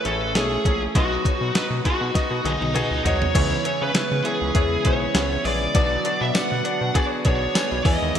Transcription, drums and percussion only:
0.05 closed hi-hat medium
0.35 snare loud
0.35 closed hi-hat medium
0.65 kick loud
0.65 closed hi-hat medium
0.95 kick loud
0.95 closed hi-hat medium
1.25 kick medium
1.25 closed hi-hat medium
1.55 snare loud
1.55 closed hi-hat medium
1.85 kick medium
1.85 closed hi-hat medium
2.15 kick medium
2.15 snare soft
2.15 closed hi-hat medium
2.45 closed hi-hat medium
2.45 high tom medium
2.62 high tom medium
2.76 closed hi-hat medium
2.76 mid tom medium
3.05 closed hi-hat medium
3.05 floor tom medium
3.22 floor tom medium
3.35 kick loud
3.35 closed hi-hat medium
3.35 crash medium
3.65 closed hi-hat medium
3.95 snare loud
3.95 closed hi-hat medium
4.25 closed hi-hat medium
4.55 kick medium
4.55 closed hi-hat medium
4.85 kick medium
4.85 closed hi-hat medium
5.15 snare loud
5.15 closed hi-hat medium
5.45 open hi-hat medium
5.75 kick loud
5.75 closed hi-hat medium
6.05 closed hi-hat medium
6.35 snare loud
6.35 closed hi-hat medium
6.35 tambourine medium
6.65 closed hi-hat medium
6.95 kick medium
6.95 closed hi-hat medium
7.25 kick medium
7.25 closed hi-hat medium
7.55 snare loud
7.55 closed hi-hat medium
7.55 tambourine medium
7.85 kick loud
7.85 open hi-hat medium
8.15 closed hi-hat medium

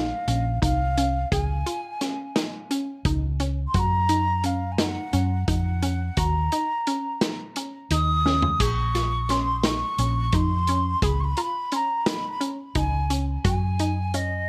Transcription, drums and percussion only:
0.28 closed hi-hat medium
0.63 kick medium
0.63 closed hi-hat medium
0.97 closed hi-hat medium
1.32 kick medium
1.32 closed hi-hat medium
1.66 closed hi-hat medium
2.01 snare soft
2.01 closed hi-hat medium
2.36 snare medium
2.36 closed hi-hat medium
2.71 closed hi-hat medium
3.05 kick medium
3.05 closed hi-hat medium
3.40 closed hi-hat medium
3.74 kick medium
3.74 closed hi-hat medium
4.09 closed hi-hat medium
4.44 closed hi-hat soft
4.78 snare medium
4.78 closed hi-hat medium
5.13 closed hi-hat medium
5.48 kick medium
5.48 closed hi-hat medium
5.82 closed hi-hat medium
6.17 kick medium
6.17 closed hi-hat medium
6.52 closed hi-hat soft
6.87 closed hi-hat soft
7.21 snare medium
7.21 closed hi-hat medium
7.56 closed hi-hat medium
7.91 closed hi-hat medium
8.26 snare medium
8.42 floor tom medium
8.60 kick loud
8.60 closed hi-hat medium
8.60 splash medium
8.95 snare soft
8.95 closed hi-hat soft
9.29 snare soft
9.29 closed hi-hat soft
9.63 snare loud
9.63 closed hi-hat medium
9.98 closed hi-hat medium
10.32 kick medium
10.32 closed hi-hat medium
10.67 closed hi-hat medium
11.02 kick loud
11.02 closed hi-hat medium
11.37 closed hi-hat soft
11.72 closed hi-hat soft
12.06 snare medium
12.06 closed hi-hat medium
12.41 closed hi-hat medium
12.75 kick medium
12.75 closed hi-hat medium
13.10 closed hi-hat medium
13.45 kick loud
13.45 closed hi-hat medium
13.79 closed hi-hat medium
14.14 closed hi-hat medium

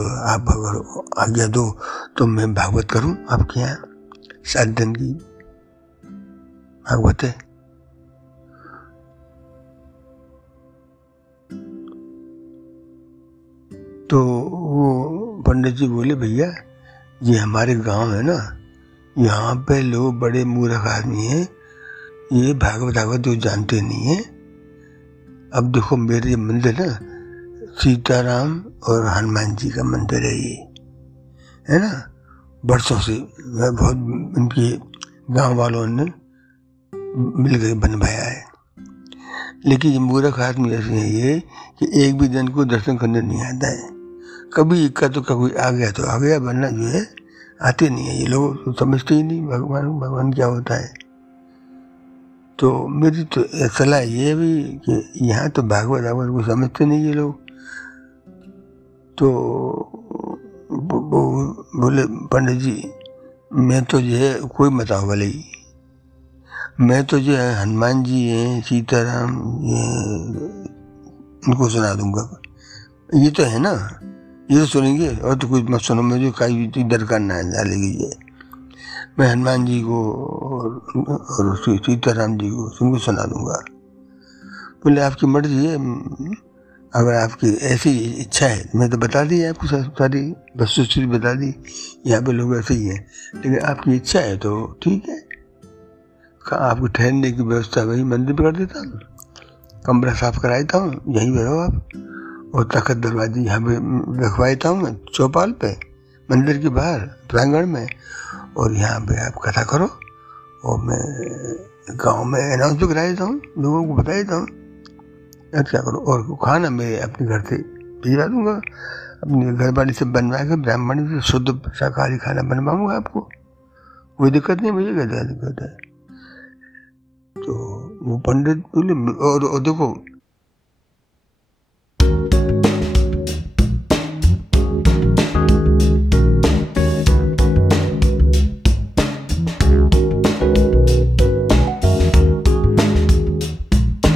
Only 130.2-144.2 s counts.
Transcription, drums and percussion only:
132.00 kick loud
132.00 closed hi-hat medium
132.00 muted conga soft
132.32 kick medium
132.32 closed hi-hat medium
132.32 muted conga soft
132.63 snare loud
132.63 closed hi-hat medium
132.63 high conga medium
132.81 snare soft
132.95 kick medium
132.95 closed hi-hat medium
133.27 closed hi-hat medium
133.27 muted conga soft
133.59 kick medium
133.59 closed hi-hat medium
133.59 high conga medium
133.90 snare loud
133.90 closed hi-hat medium
133.90 high conga medium
134.22 closed hi-hat medium
134.22 muted conga soft
134.53 kick loud
134.53 closed hi-hat medium
134.53 muted conga soft
134.85 kick medium
134.85 snare soft
134.85 closed hi-hat medium
134.85 muted conga soft
134.85 low conga medium
135.17 snare medium
135.17 closed hi-hat medium
135.17 high conga medium
135.48 kick medium
135.48 closed hi-hat soft
135.48 high conga medium
135.80 closed hi-hat medium
135.80 muted conga soft
136.12 kick medium
136.12 closed hi-hat soft
136.43 snare loud
136.43 closed hi-hat medium
136.43 high conga medium
136.75 open hi-hat medium
136.75 muted conga soft
137.06 kick loud
137.06 closed hi-hat medium
137.06 muted conga soft
137.38 kick medium
137.38 closed hi-hat medium
137.38 muted conga soft
137.70 snare loud
137.70 closed hi-hat medium
137.70 high conga medium
138.02 kick medium
138.02 closed hi-hat medium
138.33 closed hi-hat medium
138.33 muted conga soft
138.65 kick medium
138.65 closed hi-hat medium
138.65 high conga medium
138.97 snare loud
138.97 closed hi-hat medium
138.97 high conga medium
139.29 closed hi-hat medium
139.29 muted conga soft
139.47 snare soft
139.61 kick loud
139.61 closed hi-hat medium
139.61 muted conga soft
139.92 kick medium
139.92 closed hi-hat medium
139.92 muted conga soft
139.92 low conga medium
140.24 snare loud
140.24 closed hi-hat medium
140.24 high conga medium
140.55 kick medium
140.55 closed hi-hat medium
140.55 high conga soft
140.87 closed hi-hat medium
140.87 muted conga soft
141.18 kick medium
141.18 closed hi-hat medium
141.50 snare loud
141.50 closed hi-hat medium
141.50 high conga medium
141.82 open hi-hat medium
141.82 muted conga soft
141.99 snare soft
142.14 kick loud
142.14 closed hi-hat medium
142.14 muted conga soft
142.45 kick medium
142.45 closed hi-hat medium
142.45 muted conga soft
142.77 snare loud
142.77 closed hi-hat medium
142.77 high conga medium
142.95 snare soft
143.09 kick medium
143.09 closed hi-hat medium
143.41 closed hi-hat medium
143.41 muted conga soft
143.72 kick medium
143.72 closed hi-hat medium
143.72 high conga medium
144.03 snare loud
144.03 closed hi-hat medium
144.03 high conga medium

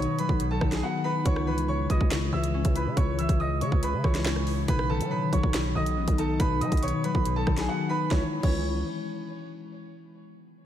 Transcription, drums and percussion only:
0.02 closed hi-hat medium
0.19 closed hi-hat medium
0.29 kick loud
0.40 closed hi-hat medium
0.61 kick loud
0.61 cross-stick loud
0.72 snare medium
0.72 closed hi-hat medium
1.26 kick loud
1.26 closed hi-hat medium
1.36 cross-stick loud
1.58 closed hi-hat medium
1.90 kick medium
1.90 closed hi-hat medium
2.01 kick loud
2.11 snare loud
2.11 clap medium
2.11 closed hi-hat loud
2.44 closed hi-hat medium
2.65 kick loud
2.65 closed hi-hat medium
2.76 closed hi-hat medium
2.97 kick loud
2.97 closed hi-hat medium
3.19 closed hi-hat medium
3.29 kick loud
3.29 closed hi-hat medium
3.61 closed hi-hat medium
3.72 kick loud
3.83 closed hi-hat medium
4.04 kick loud
4.04 cross-stick loud
4.15 snare medium
4.15 closed hi-hat medium
4.25 snare loud
4.25 clap loud
4.36 cross-stick medium
4.47 open hi-hat medium
4.68 kick loud
4.68 closed hi-hat medium
4.79 cross-stick loud
5.01 closed hi-hat medium
5.33 kick medium
5.33 closed hi-hat medium
5.43 kick loud
5.54 snare loud
5.54 clap medium
5.54 closed hi-hat loud
5.86 closed hi-hat medium
6.08 kick loud
6.08 closed hi-hat medium
6.18 closed hi-hat medium
6.40 kick loud
6.40 closed hi-hat medium
6.61 closed hi-hat medium
6.72 kick loud
6.72 closed hi-hat medium
6.77 closed hi-hat medium
6.83 closed hi-hat medium
6.88 closed hi-hat medium
7.04 closed hi-hat medium
7.15 kick loud
7.25 closed hi-hat medium
7.47 kick loud
7.47 cross-stick loud
7.57 snare medium
7.57 closed hi-hat medium
8.11 kick loud
8.11 snare medium
8.43 kick loud
8.43 crash medium

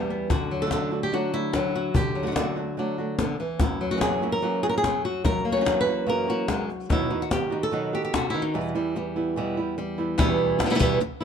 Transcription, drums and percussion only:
0.10 cajon slap soft
0.30 cajon bass medium
0.30 cajon slap soft
0.71 cajon slap medium
1.53 cajon slap medium
1.95 cajon bass medium
2.36 cajon slap medium
3.19 cajon slap medium
3.39 cajon slap soft
3.60 cajon bass medium
3.60 cajon slap soft
4.01 cajon slap medium
4.84 cajon slap medium
5.25 cajon bass medium
5.25 cajon slap soft
5.66 cajon slap medium
6.48 cajon slap medium
6.69 cajon slap soft
6.90 cajon bass medium
6.90 cajon slap soft
7.31 cajon slap medium
7.73 cajon slap soft
8.14 cajon slap medium
10.19 cajon bass medium
10.19 cajon slap soft
10.60 cajon slap medium
10.81 cajon bass medium

